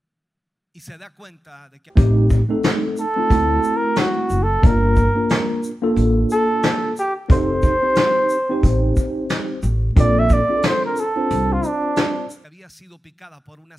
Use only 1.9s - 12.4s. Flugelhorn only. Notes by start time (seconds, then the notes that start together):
3.00 A4
3.77 A#4
3.99 F#4
4.43 A4
4.66 A#4
6.32 A4
6.99 G4
7.33 C5
9.99 D5
10.19 E5
10.33 D5
10.66 C5
10.86 A#4
11.00 A4
11.53 F4
11.67 D4